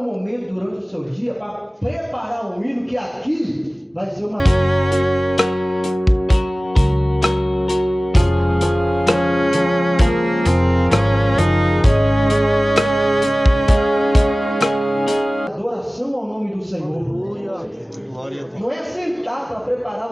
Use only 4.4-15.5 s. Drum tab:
HH |x-x-x-x-x-x-x-x-|x-x-x-x-x-x-x-x-|x-x-x-x-x-x-x-x-|
SD |----r-------r---|----r-------r---|----r-------r---|
BD |o------oo-o-----|o-------o-------|o------oo-o-----|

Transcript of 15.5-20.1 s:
adoração ao nome do Senhor. Não é sentar para preparar